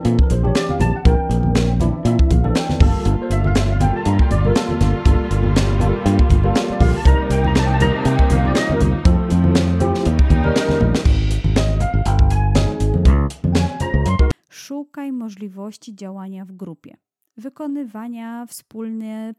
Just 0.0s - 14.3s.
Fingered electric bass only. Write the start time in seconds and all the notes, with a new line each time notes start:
0.05 A#2
0.30 A#1
0.69 muted fingered electric bass stroke
0.80 A#1
1.05 A#1
1.19 muted fingered electric bass stroke
1.29 A#1
2.05 A#2
2.31 A#1
2.70 muted fingered electric bass stroke
2.81 G1
3.06 G1
3.30 G1
4.06 G2
4.31 G1
4.68 muted fingered electric bass stroke
4.81 G1
5.05 G1
5.31 G1
6.06 G2
6.30 G1
6.70 muted fingered electric bass stroke
6.81 A#1
7.05 C2
7.19 muted fingered electric bass stroke
7.30 C2
8.05 C3
8.30 C2
8.69 muted fingered electric bass stroke
8.81 C2
9.05 F2
9.20 muted fingered electric bass stroke
9.31 F2
10.06 D#2
10.30 D#2
10.70 muted fingered electric bass stroke
10.81 A#1
11.05 G#1
11.44 G#1
11.94 G#1
12.06 G1
12.80 G#1
12.95 F2
13.05 C#2
13.44 F2
13.94 C#2
14.05 F#2